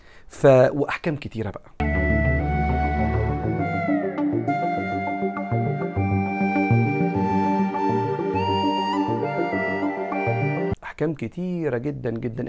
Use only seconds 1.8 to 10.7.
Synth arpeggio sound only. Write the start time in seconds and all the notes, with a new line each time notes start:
1.95 F#2
2.10 A2
2.25 C3
2.39 D2
2.54 D2
2.69 C3
2.84 D3
2.99 A2
3.14 A2
3.29 D3
3.44 A2
3.58 G2
3.73 G2
3.88 D4
4.03 G3
4.18 D4
4.33 A#2
4.48 D3
4.62 F3
4.77 G2
4.92 G2
5.07 D4
5.22 G3
5.37 D4
5.51 A#2
5.66 D3
5.81 F3
5.96 G2
6.11 G2
6.26 D4
6.41 G3
6.56 D4
6.70 A#2
6.85 D3
7.00 F3
7.15 G2
7.30 G2
7.44 D4
7.59 G3
7.74 D4
7.89 A#2
8.04 D3
8.19 F3
8.33 G2
8.48 G2
8.63 D4
8.78 G3
8.93 D4
9.08 A#2
9.23 D3
9.38 F3
9.53 G2
9.68 G2
9.82 D4
9.97 G3
10.12 D4
10.27 A#2
10.42 D3
10.56 F3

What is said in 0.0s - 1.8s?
ف وأحكام كتيرة بقى.